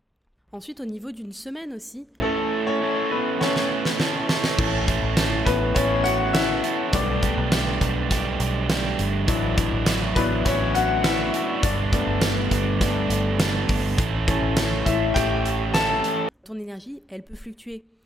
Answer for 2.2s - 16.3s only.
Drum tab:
CC |----------------|x---------------|----------------|----------------|
HH |----------------|--x-x-x-x-x-x-x-|x-x-x-x-x-x-x-x-|x-x-x-x-x-x-x-x-|
SD |--------oo-oo-oo|----o-------o---|----o---o---o---|----o---o---o---|
BD |----------------|o-o---o-o-------|o-o---o-o-------|o-o---o-o-------|

CC |----------------|----------------|
HH |x-x-x-x-x-x-x-o-|x-x-x-x-x-x-x-x-|
SD |----o---o---o---|----o---o---o---|
BD |o-o---o-o-----o-|o-o---o-o-------|